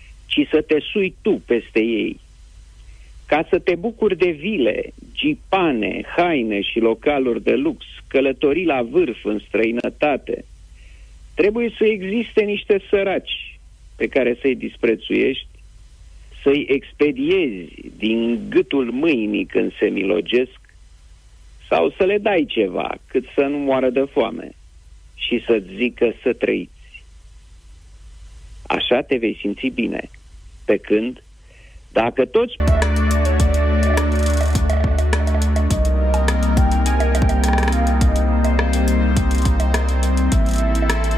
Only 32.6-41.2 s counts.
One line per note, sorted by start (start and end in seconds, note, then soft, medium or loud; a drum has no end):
32.60 35.68 D2 medium
32.60 35.67 A3 medium
32.60 35.67 D4 medium
32.60 35.67 F#4 medium
32.68 32.81 E5 loud
32.68 kick loud
32.68 closed hi-hat soft
32.68 high bongo soft
32.70 high bongo soft
32.72 high bongo soft
32.75 high bongo soft
32.77 high bongo soft
32.80 33.27 D5 loud
32.80 cross-stick loud
32.80 closed hi-hat medium
32.80 high bongo soft
32.96 closed hi-hat soft
33.11 closed hi-hat medium
33.25 33.41 C#5 medium
33.25 closed hi-hat soft
33.40 35.13 D5 loud
33.40 kick loud
33.40 closed hi-hat medium
33.54 closed hi-hat soft
33.83 closed hi-hat soft
33.83 high bongo soft
33.87 high bongo soft
33.90 high bongo soft
33.94 cross-stick loud
33.94 closed hi-hat loud
33.94 high bongo soft
34.12 closed hi-hat soft
34.15 closed hi-hat soft
34.19 closed hi-hat soft
34.23 closed hi-hat soft
34.26 closed hi-hat medium
34.30 closed hi-hat soft
34.34 closed hi-hat soft
34.37 closed hi-hat soft
34.41 closed hi-hat soft
34.41 high bongo medium
34.43 closed hi-hat soft
34.46 closed hi-hat soft
34.48 closed hi-hat soft
34.50 closed hi-hat soft
34.53 kick loud
34.53 closed hi-hat soft
34.55 closed hi-hat medium
34.70 closed hi-hat soft
34.70 high bongo medium
34.73 high bongo medium
34.77 high bongo soft
34.80 kick medium
34.80 high bongo soft
34.84 high bongo soft
34.88 high bongo soft
34.91 high bongo soft
34.95 closed hi-hat soft
34.95 high bongo soft
34.98 high bongo medium
35.13 cross-stick loud
35.13 closed hi-hat medium
35.13 high bongo soft
35.20 high bongo soft
35.27 closed hi-hat soft
35.27 high bongo soft
35.34 high bongo medium
35.42 closed hi-hat medium
35.56 closed hi-hat soft
35.56 high bongo medium
35.70 40.29 C2 medium
35.70 40.28 G3 medium
35.70 40.28 A#3 medium
35.70 41.17 C4 medium
35.70 40.28 D#4 medium
35.70 37.99 A#4 medium
35.70 36.59 D#5 loud
35.70 kick loud
35.70 closed hi-hat loud
35.85 closed hi-hat soft
36.14 closed hi-hat soft
36.14 high bongo medium
36.28 cross-stick loud
36.28 closed hi-hat loud
36.43 closed hi-hat soft
36.57 36.85 G5 loud
36.57 kick loud
36.57 closed hi-hat medium
36.72 closed hi-hat soft
36.86 37.13 G#5 loud
36.86 closed hi-hat loud
37.00 closed hi-hat soft
37.00 high bongo medium
37.15 37.74 G5 loud
37.15 closed hi-hat medium
37.15 high bongo medium
37.22 kick loud
37.29 closed hi-hat soft
37.29 high bongo medium
37.44 cross-stick medium
37.44 closed hi-hat loud
37.48 cross-stick medium
37.53 cross-stick medium
37.58 cross-stick medium
37.58 closed hi-hat soft
37.63 cross-stick medium
37.63 closed hi-hat soft
37.68 cross-stick loud
37.68 closed hi-hat soft
37.72 38.03 F5 loud
37.72 closed hi-hat medium
37.87 closed hi-hat soft
38.01 40.30 C5 medium
38.01 38.59 D#5 medium
38.01 kick loud
38.01 closed hi-hat medium
38.16 closed hi-hat soft
38.44 closed hi-hat soft
38.44 high bongo medium
38.59 cross-stick loud
38.73 closed hi-hat loud
38.88 closed hi-hat medium
39.17 kick loud
39.17 closed hi-hat loud
39.31 closed hi-hat soft
39.35 closed hi-hat soft
39.38 closed hi-hat soft
39.42 kick medium
39.42 closed hi-hat soft
39.45 closed hi-hat medium
39.60 closed hi-hat soft
39.60 high bongo medium
39.74 cross-stick loud
39.74 closed hi-hat loud
39.74 high bongo medium
39.89 closed hi-hat soft
40.03 closed hi-hat medium
40.17 closed hi-hat soft
40.32 41.17 A1 medium
40.32 41.17 E4 medium
40.32 41.17 A4 medium
40.32 41.17 E5 loud
40.32 kick loud
40.32 closed hi-hat loud
40.46 closed hi-hat soft
40.49 closed hi-hat soft
40.51 closed hi-hat soft
40.53 closed hi-hat soft
40.56 closed hi-hat soft
40.58 closed hi-hat soft
40.75 closed hi-hat soft
40.82 high bongo medium
40.90 cross-stick loud
40.90 closed hi-hat loud
41.04 closed hi-hat soft
41.11 closed hi-hat soft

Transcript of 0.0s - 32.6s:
ci să te sui tu peste ei, ca să te bucuri de vile, gipane, haine și localuri de lux, călătorii la vârf în străinătate, trebuie să existe niște săraci pe care să-i disprețuiești, să-i expediezi din gâtul mâinii când se milogesc, sau să le dai ceva cât să nu moară de foame și să-ți zică să trăiți. Așa te vei simți bine, pe când dacă toți